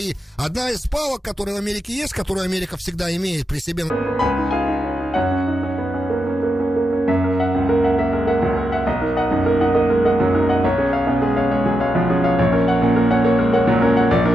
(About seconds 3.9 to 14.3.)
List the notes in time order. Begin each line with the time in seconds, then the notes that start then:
Already playing: G#1 B3 C#4 G#4 D#5 G#5 B5 D#6
3.90 A#3
4.07 B3
4.19 C#2 B4 G#5 B5
4.38 D#4
4.51 F4 G#4 F5 G#5
4.68 D#4
4.84 C#4
5.00 D#4
5.14 F#2 F#4 C#5 F#5
5.31 C#4
5.47 D#4
5.63 C#4
5.78 B3
5.94 C#4
6.10 A#3
6.27 C#4
6.43 A#3
6.60 C#4
6.76 A#3
6.93 C#4
7.08 F#2 E5
7.24 A#4
7.40 E5 F#5
7.55 C#2
7.69 A#3 A#4
7.84 E5 F#5
7.99 A#3 E5
8.13 G#3 A#4
8.27 A#3 E5 F#5
8.42 C#2 F#3
8.57 A#4
8.72 E5 F#5
8.87 B1 D#5
9.01 D#4 A#4
9.17 D#5 F#5
9.31 F#2 D#4
9.46 A#3 A#4
9.61 D#4 D#5 F#5
9.75 A#3 D#5
9.90 G#3 A#4
10.05 A#3 D#5 F#5
10.20 F#2 F#3
10.34 D#4 A#4
10.49 D#5 F#5
10.64 B1 C#5
10.78 C#4 G#4
10.92 C#5 F5
11.07 B2 C#4
11.22 G#3 G#4
11.36 C#4 C#5 F5
11.51 G#3 C#5
11.66 F#3 G#4
11.80 G#3 C#5 F5
11.95 B2 F3
12.10 C#4 G#4
12.24 C#5 F5
12.39 A#1 C#5
12.52 C#4 A#4
12.68 C#5 F#5
12.82 A#2 C#4
12.96 A#3 A#4
13.10 C#4 C#5 F#5
13.24 A#3 C#5
13.39 G#3 A#4
13.53 A#3 C#5 F#5
13.67 A#2 F#3
13.82 C#4 A#4
13.96 C#5 F#5
14.11 A#1 D5
14.25 D4 A#4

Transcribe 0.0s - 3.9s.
И одна из палок, которая в Америке есть, которую Америка всегда имеет при себе, но